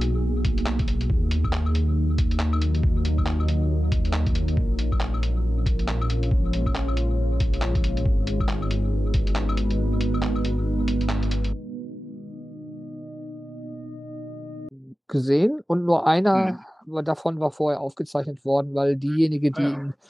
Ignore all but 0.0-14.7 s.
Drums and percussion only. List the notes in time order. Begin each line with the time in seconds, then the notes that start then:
0.01 closed hi-hat
0.45 kick, closed hi-hat
0.58 closed hi-hat
0.66 clap
0.79 kick, closed hi-hat
0.88 closed hi-hat
1.01 closed hi-hat
1.10 kick
1.31 closed hi-hat
1.44 kick, claves
1.53 clap
1.66 claves
1.75 closed hi-hat
2.18 kick, closed hi-hat
2.31 closed hi-hat
2.40 clap
2.53 claves
2.62 closed hi-hat
2.75 closed hi-hat
2.83 kick
3.05 closed hi-hat
3.18 kick, claves
3.26 clap
3.40 claves
3.48 closed hi-hat
3.92 kick, closed hi-hat
4.05 closed hi-hat
4.13 clap
4.27 kick, closed hi-hat
4.35 closed hi-hat
4.48 closed hi-hat
4.57 kick
4.79 closed hi-hat
4.92 kick, claves
5.00 clap
5.14 claves
5.23 closed hi-hat
5.66 kick, closed hi-hat
5.79 closed hi-hat
5.88 clap
6.01 claves
6.10 closed hi-hat
6.23 closed hi-hat
6.31 kick
6.53 closed hi-hat
6.66 kick, claves
6.75 clap
6.88 claves
6.97 closed hi-hat
7.40 kick, closed hi-hat
7.54 closed hi-hat
7.62 clap
7.75 kick, closed hi-hat
7.84 closed hi-hat
7.97 closed hi-hat
8.06 kick
8.27 closed hi-hat
8.40 kick, claves
8.49 clap
8.62 claves
8.71 closed hi-hat
9.14 kick, closed hi-hat
9.27 closed hi-hat
9.36 clap
9.49 claves
9.57 closed hi-hat
9.71 closed hi-hat
10.01 closed hi-hat
10.14 claves
10.22 clap
10.36 claves
10.45 closed hi-hat
10.88 closed hi-hat
11.01 closed hi-hat
11.09 clap
11.23 closed hi-hat
11.31 closed hi-hat
11.44 closed hi-hat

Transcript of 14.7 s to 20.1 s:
gesehen und nur einer hm. davon war vorher aufgezeichnet worden, weil diejenige, die ihn